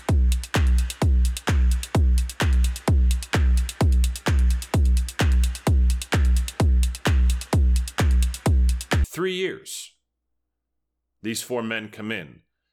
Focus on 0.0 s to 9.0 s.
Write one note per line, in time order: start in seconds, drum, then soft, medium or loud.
0.09 kick loud
0.09 closed hi-hat medium
0.32 closed hi-hat medium
0.43 closed hi-hat soft
0.55 kick loud
0.55 clap loud
0.55 closed hi-hat medium
0.67 closed hi-hat soft
0.78 closed hi-hat medium
0.90 closed hi-hat soft
1.02 kick loud
1.02 closed hi-hat medium
1.25 closed hi-hat medium
1.37 closed hi-hat soft
1.48 kick loud
1.48 clap loud
1.48 closed hi-hat medium
1.71 closed hi-hat medium
1.83 closed hi-hat soft
1.95 kick loud
1.95 closed hi-hat medium
2.18 closed hi-hat medium
2.29 closed hi-hat soft
2.41 kick loud
2.41 clap loud
2.41 closed hi-hat medium
2.53 closed hi-hat soft
2.64 closed hi-hat medium
2.76 closed hi-hat soft
2.88 kick loud
2.88 closed hi-hat medium
3.11 closed hi-hat medium
3.23 closed hi-hat soft
3.34 kick loud
3.34 clap loud
3.34 closed hi-hat medium
3.57 closed hi-hat medium
3.69 closed hi-hat soft
3.81 kick loud
3.81 closed hi-hat medium
3.92 closed hi-hat soft
4.04 closed hi-hat medium
4.16 closed hi-hat soft
4.27 kick loud
4.27 clap loud
4.27 closed hi-hat medium
4.39 closed hi-hat soft
4.50 closed hi-hat medium
4.62 closed hi-hat soft
4.74 kick loud
4.74 closed hi-hat medium
4.85 closed hi-hat soft
4.97 closed hi-hat medium
5.09 closed hi-hat soft
5.20 kick loud
5.20 clap loud
5.20 closed hi-hat medium
5.32 closed hi-hat soft
5.44 closed hi-hat medium
5.55 closed hi-hat soft
5.67 kick loud
5.67 closed hi-hat medium
5.90 closed hi-hat medium
6.02 closed hi-hat soft
6.13 kick loud
6.13 clap loud
6.13 closed hi-hat medium
6.25 closed hi-hat soft
6.37 closed hi-hat medium
6.48 closed hi-hat soft
6.60 kick loud
6.60 closed hi-hat medium
6.83 closed hi-hat medium
6.95 closed hi-hat soft
7.06 kick loud
7.06 clap loud
7.06 closed hi-hat medium
7.30 closed hi-hat medium
7.41 closed hi-hat soft
7.53 kick loud
7.53 closed hi-hat medium
7.76 closed hi-hat medium
7.88 closed hi-hat soft
7.99 kick loud
7.99 clap loud
7.99 closed hi-hat medium
8.11 closed hi-hat soft
8.22 closed hi-hat medium
8.34 closed hi-hat soft
8.46 kick loud
8.46 closed hi-hat medium
8.69 closed hi-hat medium
8.81 closed hi-hat soft
8.92 kick loud
8.92 clap loud
8.92 closed hi-hat medium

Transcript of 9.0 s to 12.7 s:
Three years. These four men come in,